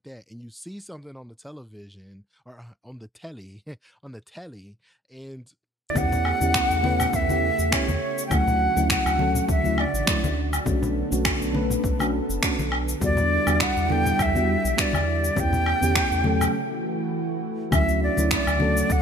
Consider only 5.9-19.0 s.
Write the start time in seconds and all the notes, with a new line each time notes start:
5.95 E2 C#3 A3 B3 C#4 E4 G4 F#5, kick, high conga, shaker
6.12 low conga, shaker
6.25 low woodblock
6.40 E2 B3 C#4 E4 G4, high conga, shaker
6.54 finger snap, kick, shaker
6.70 E2, shaker
6.83 B3 C#4 E4 B4, high conga
7.00 low conga, low woodblock, shaker
7.13 E2 E5, kick, shaker
7.28 B3 C#4 E4 G4, high conga, shaker
7.59 E2, shaker
7.71 B3 C#4 E4 G4 C#5, finger snap, kick, low woodblock, shaker
7.88 E2, high conga, shaker
8.18 shaker
8.27 F#3 G5
8.31 D2 C#3 D3 A3 C#4 E4 F#4 F#5, kick, high conga, low woodblock, shaker
8.48 low conga, shaker
8.75 D2 F#3 A3 C#4 E4, high conga, shaker
8.90 F#5, finger snap, kick, shaker
9.06 D2, low woodblock, shaker
9.18 F#3 A3 C#4 A4, high conga
9.35 low conga, shaker
9.49 D2 E5, kick, shaker
9.64 F#3 A3 C#4 E4, high conga, shaker
9.78 D5, low woodblock
9.94 A1, shaker
10.06 F#3 A3 C#4 E4, finger snap, kick, shaker
10.23 D2, high conga, shaker
10.53 low woodblock, shaker
10.65 B1 A3 B3 C#4 D4 F#4 A4, kick, high conga, shaker
10.83 low conga, shaker
11.10 B1 A3 C#4 D4 F#4, high conga, shaker
11.25 finger snap, kick, low woodblock, shaker
11.41 B1, shaker
11.53 A3 C#4 D4 B4, high conga
11.70 low conga, shaker
11.84 B1, kick, shaker
11.98 A3 C#4 D4 F#4, high conga, low woodblock, shaker
12.29 F#1, shaker
12.42 A3 C#4 D4 F#4, finger snap, kick, shaker
12.59 B1, high conga, shaker
12.72 low woodblock
12.89 shaker
13.00 E2 G3 B3 D4 E4 F#4 D5, kick, high conga, shaker
13.17 low conga, shaker
13.46 E2 G3 B3 D4 F#4, high conga, low woodblock, shaker
13.60 F#5, finger snap, kick, shaker
13.77 E2, shaker
13.88 G3 B3 D4 A4 G5, high conga
14.05 low conga, shaker
14.19 E2 E5, kick, low woodblock, shaker
14.34 G3 B3 D4 F#4, high conga, shaker
14.65 B1, shaker
14.77 G3 B3 D4 F#4 D5, finger snap, kick, shaker
14.93 E2, high conga, low woodblock, shaker
15.24 shaker
15.36 E2 C#3 A3 B3 C#4 E4 G4 G5, kick, high conga, shaker
15.53 low conga, shaker
15.66 low woodblock
15.81 E2 B3 C#4 E4 G4, high conga, shaker
15.95 finger snap, kick, shaker
16.11 E2, shaker
16.24 F#3 A3 C#4 A4, high conga
16.41 low conga, low woodblock, shaker
16.54 E3 F#4
17.71 D2 C#3 D3 F#3 A3 C#4 E4 F#4 E5, kick, high conga, low woodblock, shaker
17.89 shaker
18.03 D5
18.16 D2 F#3 A3 C#4 E4, high conga, shaker
18.31 D5, finger snap, kick, shaker
18.47 D2, low woodblock, shaker
18.59 F#3 A3 C#4 A4, high conga
18.77 shaker
18.90 D2 F#5, kick, shaker